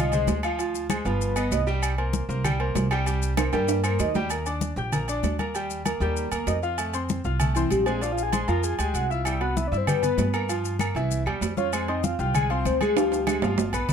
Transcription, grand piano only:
Already playing: F4 F5
0.13 G#3 G#4 C5
0.44 F3 F4 F5
0.59 F3 F4 F5
0.90 G#3 G#4 C5
1.05 F3 F4 F5
1.36 B3 B4 D#5
1.67 G3 G4 G5
1.98 A#3 A#4 C5
2.29 A#3 A#4 C5
2.44 G3 G4 G5
2.60 A#3 A#4 C5
2.91 G3 G4 G5
3.06 G3 G4 G5
3.37 A#3 A#4 C5
3.53 G3 G4 G5
3.84 A#3 A#4 C5
4.16 G3 G4 G5
4.31 A#3 A#4 A#5
4.46 D4 D5 D6
4.77 G4 G5 G6
4.93 A#3 A#4 A#5
5.09 D4 D5 D6
5.39 A#3 A#4 A#5
5.55 G3 G4 G5
5.86 A#3 A#4 A#5
6.02 G3 G4 G5
6.32 A#3 A#4 A#5
6.63 F4 F5 F6
6.78 A3 A4 A5
6.94 C4 C5 C6
7.25 F4 F5 F6
7.41 A3 A4 A5
7.56 C4 C5 C6
7.87 G#3 G#4 G#5
8.02 F3 F4 F5
8.33 G#3 G#4 G#5
8.48 F3 F4 F5
8.79 G#3 G#4 G#5
9.10 E4 E5 E6
9.26 G3 G4 G5
9.41 B3 B4 B5
9.72 E4 E5 E6
9.87 G3 G4 G5
10.03 B3 B4 B5
10.33 A#3 A#4 A#5
10.49 F3 F4 F5
10.80 A#3 A#4 A#5
10.96 E3 E4 E5
11.26 G3 G4 G5
11.57 F4 F5 F6
11.73 G#3 G#4 G#5
11.88 C4 C5 C6
12.20 F4 F5 F6
12.35 G#3 G#4 G#5
12.50 C4 C5 C6
12.81 G#3 G#4 G#5
12.97 F3 F4 F5
13.28 G#3 G#4 G#5
13.43 F3 F4 F5
13.74 B3 B4 B5

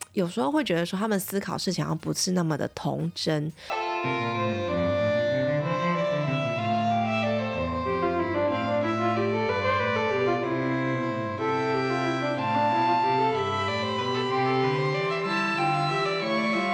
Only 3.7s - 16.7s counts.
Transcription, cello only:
4.04 C3
4.20 A#2
4.36 A2
4.52 G2
4.68 F2
4.83 G2
4.99 A2
5.15 A#2
5.31 C3
5.47 D3
5.63 E3
5.79 F3
5.94 E3
6.11 D3
6.27 C3
6.43 A#2
6.59 A2
7.55 E2
7.87 F2
8.19 G2
8.51 A2
9.48 G2
9.80 A2
10.12 B2
10.45 C3
10.93 B2
11.10 A2
11.26 G2
11.42 C3
12.39 A2
12.71 B2
13.03 C3
13.35 G2
13.67 A2
13.99 B2
14.31 C3
14.63 D3
14.94 E3
15.25 G3
15.57 D3
15.89 E3
16.22 A3
16.54 G3

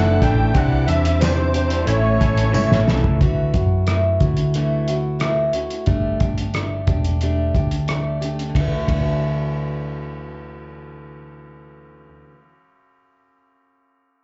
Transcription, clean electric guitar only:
Already playing: A2 D3 A3 D4 E4
0.21 D3 A3 D4 E4
0.37 A3 D4 E4
0.54 C3 E3 G3 D4 E4
0.86 E3 G3 D4 E4
1.19 C3 E3 G3 D4 E4
1.35 G3 D4 E4
1.52 muted clean electric guitar stroke
1.68 G3 D4 E4
1.84 A2 E3 A3 C#4 E4
2.02 A3 C#4 E4
2.18 E3 A3 C#4 E4
2.51 A2 E3 A3 C#4 E4
2.86 E3 A3 C#4 E4
3.02 A3 C#4 E4

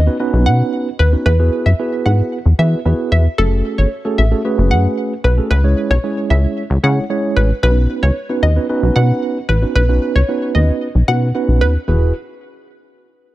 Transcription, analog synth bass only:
0.33 B1
0.46 B2
1.00 D#2
1.26 E2
1.66 F#2
2.06 G#2
2.46 E2
2.59 E3
2.85 E2
3.12 E2
3.38 F#1
3.78 G#1
4.18 A1
4.58 F#1
4.71 F#2
5.24 B1
5.51 C#2
5.90 B1
6.30 C#2
6.70 C#2
6.84 C#3
7.36 A1
7.63 B1
8.03 C#2
8.43 D#2
8.83 B1
8.96 B2
9.49 A1
9.75 B1
10.15 C#2
10.55 D#2
10.95 B1
11.08 B2
11.48 B1
11.61 D#2
11.88 E1

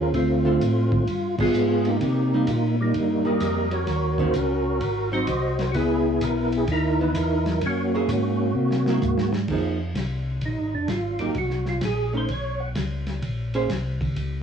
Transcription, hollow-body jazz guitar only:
Already playing: A#3 C#4 G#4 C5
0.45 D3 A3 C4 F4
1.40 G3 B3 F4 G#4
2.34 G3 A#3 D#4
3.25 G3 A#3 D#4
4.19 D#3 A#3 C#4 F#4
5.12 F#3 C4 D#4
7.01 E3 B3
7.95 F#3 A#3 E4 G#4
8.88 G#3 A#3 E4
9.50 F3 A#3 D#4 G#4
11.20 F#3 A#3 D#4
12.13 A3 C#4 D#4
13.55 A#3 C#4 G#4 C5

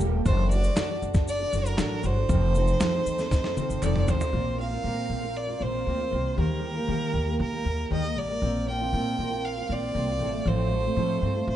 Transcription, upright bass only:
0.00 D#1
0.26 F#1
0.77 F#2
1.02 F#1
1.53 F#1
1.79 A1
2.04 G1
2.30 F1
2.81 F2
3.06 D#2
3.32 F2
3.57 muted upright bass stroke
3.69 F1
3.82 F1
4.08 A1
4.33 A#1
4.84 A#2
5.10 A#1
5.61 A#1
5.87 D2
6.12 C2
6.38 D#2
6.89 D#3
7.14 D#2
7.40 D#3
7.65 D#2
7.91 D#2
8.17 A1
8.42 A#1
8.93 A#2
9.19 A#1
9.70 A#1
9.95 C2
10.20 A1
10.46 A1
10.97 A2
11.22 G2
11.48 A2

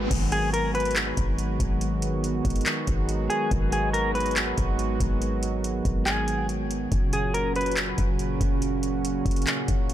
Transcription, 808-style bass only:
0.11 G#1
1.17 G#1
1.60 G#1
2.45 G#1
2.88 G#1
3.51 G#1
4.58 G#1
5.00 G#1
5.85 G#1
6.92 F#1
7.98 F#1
8.41 F#1
9.26 F#1
9.68 F#1

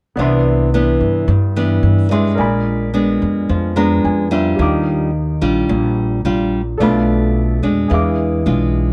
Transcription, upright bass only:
0.17 C2
1.01 G2
1.28 G2
1.83 G2
2.38 A#1
3.22 F2
3.50 F2
4.04 F2
4.59 D#2
5.42 A#1
5.69 A#1
6.25 A#1
6.80 B1
7.63 F2
7.91 E2
8.46 B1

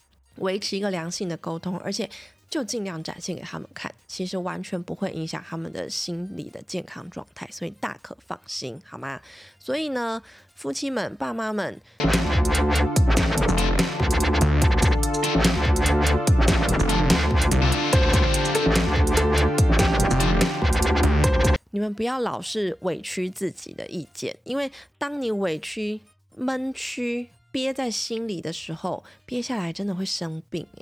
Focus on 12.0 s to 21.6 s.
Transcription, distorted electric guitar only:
13.58 D4 F4 A4
15.24 D4 F4 A4
16.89 D4 F4 A4
17.62 D4 F4 A4
18.55 D4 F4 A4
20.20 D4 F4 A4

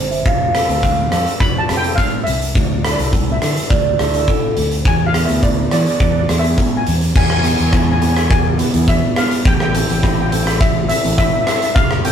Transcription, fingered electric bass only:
Already playing: G1
0.26 F1
0.69 D2
1.12 F2
1.41 F1
1.69 F1
2.27 C2
2.56 D2
2.98 C2
3.42 D3
3.71 D2
3.99 D2
4.57 D2
4.86 E2
5.29 D2
5.72 E3
6.00 E2
6.29 E2
6.87 E2
7.16 E2
7.59 E2
8.74 E2
9.45 A1
9.90 A1
11.05 A1
11.76 F1

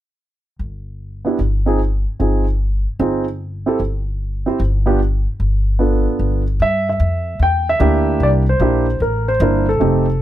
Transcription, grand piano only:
1.25 B3 D4 E4 G4
1.66 C4 D#4 F4 G#4
2.19 C4 D#4 F4 G#4
3.00 C4 D#4 F4 G#4
3.66 C4 E4 G4 A4
4.46 C4 E4 G4 C5
4.86 B3 D4 F4 G4
5.79 B3 D4 F4 A4
6.62 E5
6.89 E5
7.43 G5
7.69 E5
7.80 A#3 D4 E4 G4
8.23 D5
8.49 C5
8.60 A#3 D4 E4 G4
9.02 A#4
9.28 C5
9.41 A#3 D4 E4 A#4
9.69 A4
9.80 A3 C4 D#4 G4

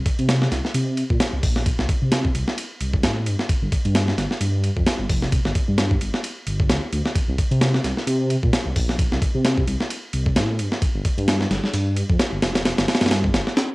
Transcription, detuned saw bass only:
0.19 C3
0.52 C2
0.74 C3
1.10 A#2
1.33 C2
1.43 A#1
1.79 C2
2.02 C3
2.35 C2
2.81 C2
3.04 A2
3.26 G2
3.49 G1
3.62 G1
3.85 G2
4.18 G1
4.41 G2
4.77 F2
4.99 G1
5.10 F1
5.45 G1
5.68 G2
6.01 G1
6.47 G1
6.69 D2
6.93 D2
7.16 C2
7.28 C2
7.51 C3
7.84 C2
8.07 C3
8.43 A#2
8.66 C2
8.76 A#1
9.12 C2
9.35 C3
9.67 C2
10.13 C2
10.36 A2
10.59 G2
10.82 G1
10.95 G1
11.18 G2
11.51 G1
11.73 G2
12.10 F2
12.32 G1
12.43 F1
12.79 G1
13.01 G2
13.34 G1

